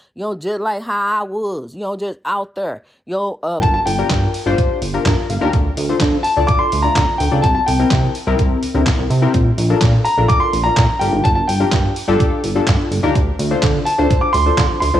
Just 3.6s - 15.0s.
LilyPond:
<<
  \new Staff \with { instrumentName = "Grand piano" } { \time 4/4 \key d \minor \tempo 4 = 126 a''16 a''16 g''4 r2 r8 | r4. a''8 d'''16 c'''8 bes''8. g''8 | a''16 a''16 g''4 r2 r8 | r4. bes''8 d'''16 c'''8 bes''8. g''8 |
a''16 a''16 g''4 r2 r8 | r4. a''8. d'''16 c'''4 c'''8 | }
  \new Staff \with { instrumentName = "Synth keys" } { \time 4/4 \key d \minor << { r2. bes''8 f''8 | r1 | r1 | r1 |
r1 | r1 | } \\ { <d' f' g' bes'>8 r16 <d' f' g' bes'>8. r16 <d' f' g' c''>8. r16 <d' f' g' bes'>8. r16 <d' f' g' bes'>16 | r8. <d' f' a' c''>8. r16 <d' f' a' d''>8. r16 <a d' f' d''>8. r16 <d' f' a' d''>16 | r8. <c' e' g' bes'>8. r16 <c' e' g' bes'>8. r16 <c' e' g' bes'>8. r16 <c' e' g' bes'>16 | r8. <d' f' a' bes'>8. r16 <d' f' a' bes'>8. r16 <d' f' bes'>8. <d' f' g' bes'>8~ |
<d' f' g' bes'>8 r16 <d' f' g' bes'>8. r16 <d' f' g' a'>8. r16 <d' f' g' a'>8. r16 <d' f' g' bes'>16 | r8. <d' f' a' c''>8. r16 <d' f' a' c''>8. r16 <d' f' a' c''>8. r16 <d' f' a' c''>16 | } >> }
  \new Staff \with { instrumentName = "Analog synth bass" } { \clef bass \time 4/4 \key d \minor g,,8 g,,8 g,8 r16 g,,16 r8 g,,8 g,16 r16 g,,16 ees,16 | d,8 d,8 d8 r16 d,16 r8 d,8 d16 r16 d,16 cis,16 | c,8 c,8 c8 r16 c,16 c,8 d,16 d,16 c,16 c,16 c8 | bes,,8 bes,,8 bes,8 r16 bes,,16 r8 bes,,8 bes,16 r16 g,,16 gis,,16 |
g,,8 g,,8 g,8 r16 g,,16 r8 g,,8 g,16 r16 g,,16 ees,16 | d,8 d,8 d8 r16 d,16 r8 d,8 d16 r16 d,16 cis,16 | }
  \new DrumStaff \with { instrumentName = "Drums" } \drummode { \time 4/4 <hh bd>8 hho8 <hc hh bd sn>8 hho8 <hh bd>8 hho8 <hc hh bd sn>8 hho8 | <hh bd>8 hho8 <hc hh bd sn>8 hho8 <hh bd>8 hho8 <hc hh bd sn>8 hho8 | <hh bd>8 hho8 <hc hh bd sn>8 hho8 <hh bd>8 hho8 <hc hh bd sn>8 hho8 | <hh bd>8 hho8 <hc hh bd sn>8 hho8 <hh bd>8 hho8 <hc hh bd sn>8 hho8 |
<hh bd>8 hho8 <hc hh bd sn>8 hho8 <hh bd>8 hho8 <hc hh bd sn>8 hho8 | <hh bd>8 hho8 <hc hh bd sn>8 hho8 <hh bd>8 hho8 <hc hh bd sn>8 hho8 | }
>>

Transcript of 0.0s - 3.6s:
You know, just like how I was, you know, just out there, you know, uh,